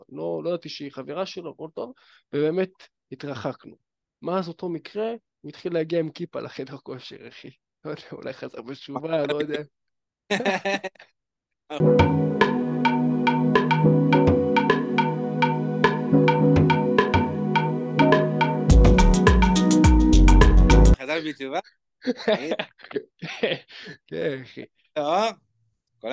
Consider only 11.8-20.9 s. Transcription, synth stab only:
X:1
M:4/4
L:1/16
Q:"Swing 16ths" 1/4=105
K:G#m
V:1 name="Synth stab"
[D,G,CFB]12- [D,G,CFB]2 [D,G,CFB]2 | [D,G,CFB]12- [D,G,CFB]2 [D,G,CFB]2 | [D,G,CFB]8- [D,G,CFB]3 [D,G,CFd]4- [D,G,CFd] | [D,G,CFB]12- [D,G,CFB]2 [D,G,CFB]2 |]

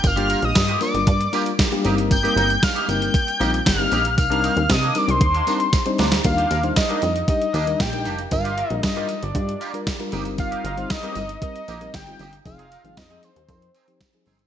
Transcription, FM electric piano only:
X:1
M:4/4
L:1/16
Q:1/4=116
K:Cm
V:1 name="FM electric piano"
[FB] [G,B,DFG]2 z3 [G,B,DFB]2 z2 [G,B,DFB] z2 [G,B,DFG] [G,B,CEB]2 | z [G,B,CEB]2 z3 [G,B,CEB]2 z2 [G,B,CEF] z2 [G,B,CEG] z2 | [EB] [G,CDEB]2 z3 [G,CDEB]2 z2 [G,CDEB] z2 [G,CDEc] z2 | [G,DEB] z2 [G,DEc] z [G,DEB] z2 [G,DEG] z2 [G,DEB] z [G,DEB] z2 |
[G,DFB] z2 [G,DFB] z [G,DFB] z2 [G,DFG] z2 [G,DFB] z [G,DFB] [G,CEB]2- | [G,CEB]2 z [G,CEc] z [G,CEB] z2 [G,CEB] z2 [G,CEB] z [G,CEF] z2 | [F,CEA] z2 [F,CEA] z [F,CEA] z2 [F,CEB] z2 [F,CEG] z [F,CEA] z2 |]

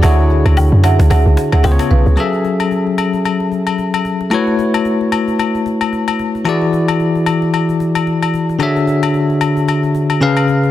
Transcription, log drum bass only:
X:1
M:4/4
L:1/16
Q:"Swing 16ths" 1/4=112
K:F#m
V:1 name="Log drum bass" clef=bass
D,,3 D,,2 F,,2 D,, D,, C,, z D,, C,, z B,,, C,, | z16 | z16 | z16 |
z16 |]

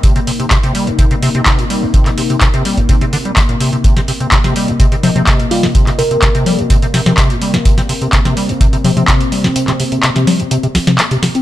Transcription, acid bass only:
X:1
M:4/4
L:1/16
Q:1/4=126
K:Cm
V:1 name="Acid bass" clef=bass
C, C, C, C, C, C, G, C,, C, C, C, C, C, B,, G, C,, | C, C, C, C, C, C, G, C,, C, C, D, G, D, B,, C, C, | C, C, C, C, C, C, G, C,, C, C, C, C, C, B,, G, C,, | C, C, C, C, C, C, G, C,, C, C, C, C, C, B,, G, C,, |
C, C, C, C, C, C, G, C,, C, C, C, C, C, B,, G, C,, | C, C, C, C, C, C, G, C,, C, C, C,, C, C C, C, C |]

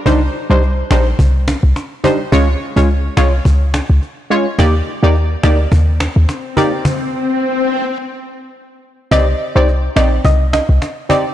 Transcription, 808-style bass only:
X:1
M:4/4
L:1/16
Q:"Swing 16ths" 1/4=106
K:Cm
V:1 name="808-style bass" clef=bass
C,,2 z C,,3 B,,,2 C,,3 C,, z4 | _D,,2 z D,,3 C,,2 D,,3 D,, z4 | E,,2 z E,,3 D,,2 E,,3 E,, z4 | z16 |
C,,2 z C,,3 B,,,2 C,,3 C,, z4 |]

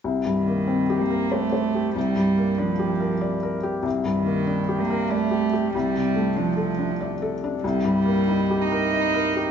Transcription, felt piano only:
X:1
M:3/4
L:1/8
Q:1/4=95
K:Cdor
V:1 name="Felt piano"
(3C,, G,, B, (3C G B (3c c G | (3C,, G,, B, (3D G B (3d B G | (3C,, G,, B, (3D G B (3d G G | (3C,, C, A, (3D A D (3d A D |
(3C,, G,, B, (3E G B (3e B G |]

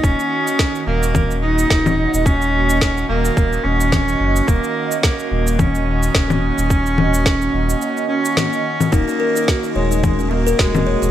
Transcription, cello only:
X:1
M:4/4
L:1/8
Q:"Swing 16ths" 1/4=108
K:Ebm
V:1 name="Cello"
D3 B,2 E3 | D3 B,2 D3 | B,2 B,2 D4- | D4- D D3 |
B,3 A,2 B, A,2 |]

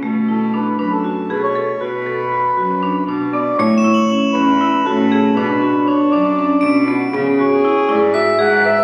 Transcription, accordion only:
X:1
M:7/8
L:1/16
Q:1/4=118
K:Bdor
V:1 name="Accordion"
z2 A2 B2 B A3 B c3 | B8- B2 z2 d2 | c6 B4 A4 | B4 c2 d6 z2 |
z2 c4 d2 e2 f2 e2 |]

